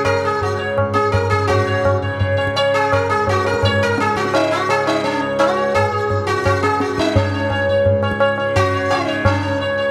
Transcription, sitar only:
\new Staff \with { instrumentName = "Sitar" } { \time 4/4 \tempo 4 = 170 << { r4. des''8 r2 | r8 des''8 r8 des''8 des''8 des''8 des''8 aes'8 | bes'8 aes'8 ges'8 bes'8 des''8 bes'8 aes'8 ges'8 | ees'8 ges'8 aes'8 ees'8 des'8 des''8 r8 des''8 |
r8 des''8 r2. | r8 des''8 des''8 des''8 r8 des''8 des''8 des''8 | r8 des''8 r8 des''8 r8 des''8 des''8 des''8 | } \\ { bes'8 aes'8 ges'8 r4 aes'8 bes'8 aes'8 | ges'4. r2 r8 | r1 | r2. ges'4 |
aes'4. ges'8 ges'8 aes'8 ges'8 ees'8 | des'4. r2 r8 | ges'4 ees'4 des'4 r4 | } >> }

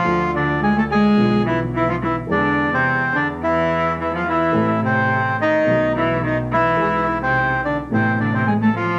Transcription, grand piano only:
\new Staff \with { instrumentName = "Grand piano" } { \clef bass \time 4/4 \key a \minor \tempo 4 = 107 <d, d f a f'>2 <b,, b, d f b f'>2 | <e, e gis gis'>1 | <a,, a, e a c' a'>2 <b,, b, dis a b fis'>2 | <e gis gis'>2 <a,, a, c a b e'>2 | }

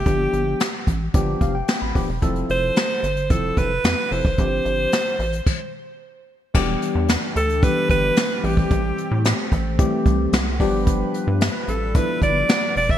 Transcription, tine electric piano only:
\new Staff \with { instrumentName = "Tine electric piano" } { \time 4/4 \key g \mixolydian \tempo 4 = 111 << { r2 r8 f''16 g''16 g''16 b''8. | r1 | r1 | r1 |
r1 | r1 | } \\ { <f b d' g'>4 r4 <f b d' g'>8. r8. <f b d' g'>16 r16 | <f c' e' a'>4 r4 <f c' e' a'>8. r8. <f c' e' a'>16 r16 | <f c' d' g'>4 r2. | <e g b d' g'>4 r4 <e g b d' g'>4 r8 <e g a c' g'>8~ |
<e g a c' g'>4 r4 <e g a c' g'>4 r8 <f g b d' g'>8~ | <f g b d' g'>4 r4 <f g b d' e'>4 r4 | } >> }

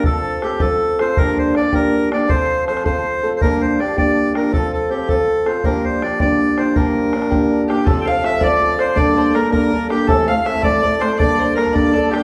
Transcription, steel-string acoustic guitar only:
\new Staff \with { instrumentName = "Steel-string acoustic guitar" } { \time 6/8 \key g \dorian \tempo 4. = 108 <f c' f' a'>4 <f c' f' a'>8 <f c' f' a'>4 <c' f' a'>8 | <g, d f bes d' g'>4 <f bes d' g'>8 <g, d f bes d' g'>4 <f bes d' g'>8 | <f c' f' a'>4 <f c' f' a'>8 <f c' f' a'>4 <c' f' a'>8 | <g, d f bes d' g'>4 <f bes d' g'>8 <g, d f bes d' g'>4 <f bes d' g'>8 |
<f c' f' a'>4 <f c' f' a'>8 <f c' f' a'>4 <c' f' a'>8 | <g, d f bes d' g'>4 <f bes d' g'>8 <g, d f bes d' g'>4 <f bes d' g'>8 | <g, d f bes d' g'>4 <f bes d' g'>8 <g, d f bes d' g'>4 <f bes d' g'>8 | <f c' f' a'>8 <c' f' a'>8 <f c' f' a'>8 <f c' f' a'>8 <f c' f' a'>8 <c' f' a'>8 |
<g, d g bes d' a'>8 <g bes d' a'>8 <g bes d' a'>8 <g, d g bes d' a'>8 <g bes d' a'>8 <g bes d' a'>8 | <a, e a c' e' a'>8 <a c' e' a'>8 <a c' e' a'>8 <a, e a c' e' a'>8 <a c' e' a'>8 <a c' e' a'>8 | <g, d g bes d' a'>8 <g bes d' a'>8 <g bes d' a'>8 <g, d g bes d' a'>8 <g bes d' a'>8 <g bes d' a'>8 | }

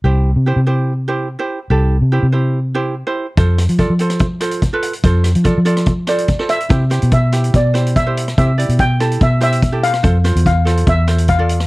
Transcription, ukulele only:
\new Staff \with { instrumentName = "Ukulele" } { \time 4/4 \key c \major \tempo 4 = 144 <e' g' c''>8 r8 <e' g' c''>16 r16 <e' g' c''>8 r8 <e' g' c''>8 r16 <e' g' c''>8 r16 | <e' g' a'>8 r8 <e' g' c''>16 r16 <e' g' c''>8 r8 <e' g' c''>8 r16 <e' g' c''>8 r16 | <f' a' c''>8 r8 <f' a' d''>16 r16 <f' a' c''>8 r8 <f' a' c''>8 r16 <f' a' b'>8 r16 | <f' a' c''>8 r8 <f' a' d''>16 r16 <f' a' d''>8 r8 <f' a' c''>8 r16 <f' a' c''>8 r16 |
<e' g' c''>16 r16 <e' g' c''>8 r8 <e' g' c''>8 r8 <e' g' c''>8 r16 <e' g' c''>8 r16 | <e' g' c''>16 r16 <e' g' d''>8 r8 <e' g' a'>8 r8 <e' g' c''>8 r16 <e' g' a'>8 r16 | <f' a' c''>16 r16 <f' a' c''>8 r8 <f' a' c''>8 r8 <f' a' c''>8 r16 <f' a' d''>8 r16 | }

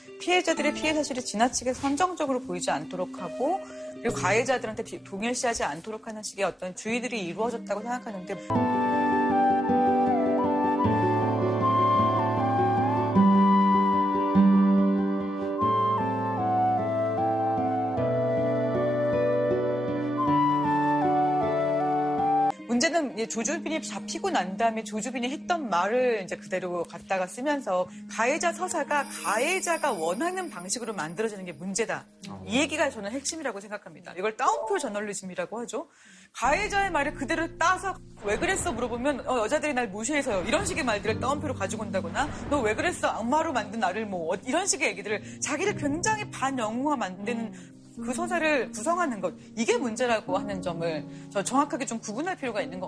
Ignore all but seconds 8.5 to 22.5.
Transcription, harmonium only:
<<
  \new Staff \with { instrumentName = "Harmonium" } { \time 3/4 \key a \dorian \tempo 4 = 78 d'2.~ | d'2.~ | d'2. | c'2. |
d'2.~ | d'2. | }
  \new Staff \with { instrumentName = "Harmonium" } { \clef bass \time 3/4 \key a \dorian <b, g a'>2. | <a, fis c''>2. | <g b'>2. | <g a'>2. |
<a b'>2. | <fis a'>2. | }
>>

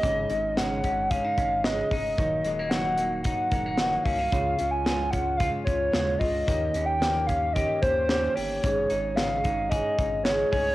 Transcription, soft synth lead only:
\new Staff \with { instrumentName = "Soft synth lead" } { \time 4/4 \key ees \dorian \tempo 4 = 112 ees''4 ges''4 f''4 ees''8 ees''8~ | ees''4 ges''4 ges''4. f''8~ | f''8. aes''8. ges''8 f''8 des''4 ees''8~ | ees''8. g''8. f''8 ees''8 c''4 des''8~ |
des''4 f''4 ees''4 des''8 des''8 | }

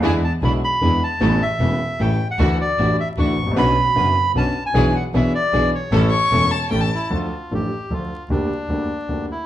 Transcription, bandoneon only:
\new Staff \with { instrumentName = "Bandoneon" } { \time 3/4 \key a \mixolydian \tempo 4 = 152 gis''8 a''8 b''8 b''4 a''8~ | a''8 e''4. g''8. fis''16~ | fis''8 d''4 e''8 cis'''4 | b''2 a''8. gis''16~ |
gis''8 fis''8 e''8 d''4 cis''8~ | cis''2 r8 e'8 | \key d \minor f'4 g'4 f'4 | d'2~ d'8 e'8 | }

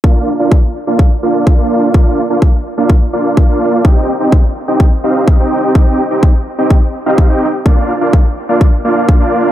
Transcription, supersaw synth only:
\new Staff \with { instrumentName = "Supersaw synth" } { \time 4/4 \key bes \major \tempo 4 = 126 <bes d' f' d'' f''>8 r16 <bes d' f' d'' f''>16 r8. <bes d' f' d'' f''>16 r8 <bes d' f' d'' f''>8. <bes d' f' d'' f''>8. | <bes d' f' d'' f''>8 r16 <bes d' f' d'' f''>16 r8. <bes d' f' d'' f''>16 r8 <bes d' f' d'' f''>8. <bes d' f' d'' f''>8. | <c' ees' g' ees'' g''>8 r16 <c' ees' g' ees'' g''>16 r8. <c' ees' g' ees'' g''>16 r8 <c' ees' g' ees'' f''>8. <c' ees' g' ees'' g''>8. | <c' ees' ees''>8 r16 <c' ees' g' ees'' g''>16 r8. <c' ees' g' ees'' g''>16 r8. <c' ees' g' ees'' f''>8 <c' ees' g' ees'' g''>16 r8 |
<bes d' f' d'' f''>8 r16 <bes d' f' d'' f''>16 r8. <bes d' f' d'' f''>16 r8 <bes d' f' d'' f''>8. <bes d' f' d'' f''>8. | }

